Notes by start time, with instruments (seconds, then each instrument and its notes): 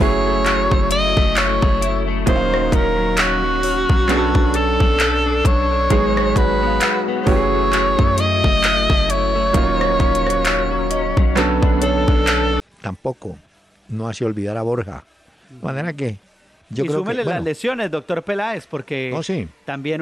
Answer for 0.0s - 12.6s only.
Already playing: clean electric guitar B3 F#4, celesta F#5
0.00 808-style bass F#1, clean electric guitar F#3, grand piano F#3 A3 C#4 E4 G#4, alto saxophone C#5, kick, open hi-hat
0.26 clean electric guitar A3
0.45 clean electric guitar F#3, clap, closed hi-hat
0.71 808-style bass F#1, clean electric guitar A3, kick
0.90 clean electric guitar E4, alto saxophone D#5, closed hi-hat
1.17 808-style bass F#1, clean electric guitar A3, kick
1.36 clean electric guitar E4, alto saxophone C#5, clap, closed hi-hat
1.62 808-style bass F#1, clean electric guitar A3, kick
1.81 clean electric guitar E4, closed hi-hat
2.07 clean electric guitar A3
2.26 808-style bass D#1, clean electric guitar D#3, grand piano F#3 A#3 C#4 D#4 E4, alto saxophone C5, kick, closed hi-hat
2.36 grand piano F5
2.53 clean electric guitar F#3, cross-stick
2.72 808-style bass D#1, clean electric guitar C#4, alto saxophone A#4, kick, closed hi-hat
2.98 clean electric guitar F#3
3.17 clean electric guitar C#4, alto saxophone F#4, clap, closed hi-hat
3.44 clean electric guitar F#3
3.63 clean electric guitar C#4, open hi-hat
3.90 808-style bass B1, clean electric guitar F#3, kick
4.08 grand piano F#3 B3 C#4 D4 G#4, clean electric guitar B3, clap, closed hi-hat
4.17 grand piano A4
4.35 808-style bass B1, clean electric guitar D4, kick
4.54 clean electric guitar A4, alto saxophone A4, closed hi-hat
4.80 808-style bass B1, clean electric guitar D4, kick
5.00 clean electric guitar A4, clap, closed hi-hat
5.26 clean electric guitar D4
5.45 808-style bass B1, clean electric guitar A4, alto saxophone C#5, kick, closed hi-hat
5.71 clean electric guitar D4
5.90 808-style bass G#1, grand piano F#3 G#3 B3 D#4 G#4, clean electric guitar G#3, kick, closed hi-hat
6.17 clean electric guitar B3, cross-stick
6.36 808-style bass G#1, clean electric guitar F#4, alto saxophone B4, celesta C#5, kick, closed hi-hat
6.62 clean electric guitar B3
6.67 celesta F5
6.81 clean electric guitar F#4, clap, closed hi-hat
6.91 celesta F#5
7.08 clean electric guitar B3
7.23 grand piano F#3, alto saxophone C5
7.27 808-style bass F#1, grand piano E3 A3 C#4 G4, clean electric guitar F#3, alto saxophone C#5, kick, open hi-hat
7.36 grand piano G#4
7.53 clean electric guitar A3
7.73 clean electric guitar F#3, clap, closed hi-hat
7.99 808-style bass F#2, clean electric guitar A3, kick
8.18 clean electric guitar E4, alto saxophone D#5, closed hi-hat
8.44 808-style bass F#1, clean electric guitar A3, kick
8.63 clean electric guitar E4, clap, closed hi-hat
8.90 808-style bass F#1, clean electric guitar A3, kick
9.09 clean electric guitar E4, alto saxophone C#5, closed hi-hat
9.35 clean electric guitar A3
9.53 808-style bass D#1, clean electric guitar D#3, grand piano F#3 A#3 C#4 D#4 F4, kick, closed hi-hat
9.81 clean electric guitar F#3, cross-stick
10.00 808-style bass D#1, clean electric guitar C#4, kick, closed hi-hat
10.15 closed hi-hat
10.26 clean electric guitar F#3, cross-stick
10.30 closed hi-hat
10.45 clean electric guitar C#4, clap, closed hi-hat
10.71 clean electric guitar F#3
10.90 clean electric guitar C#4, celesta D#5, closed hi-hat
11.17 808-style bass B1, clean electric guitar F#3, kick
11.35 grand piano D3 F#3 B3 C#4 A4, clean electric guitar B3, clap, closed hi-hat
11.62 808-style bass B1, clean electric guitar D4, kick
11.81 clean electric guitar A4, alto saxophone A4, celesta C#5, closed hi-hat
12.08 808-style bass B1, clean electric guitar D4, kick
12.27 clean electric guitar A4, clap, closed hi-hat
12.53 clean electric guitar D4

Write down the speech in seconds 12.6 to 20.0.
tampoco. No hace olvidar a Borja. De manera que yo y súmele las lesiones, doctor Peláez, porque también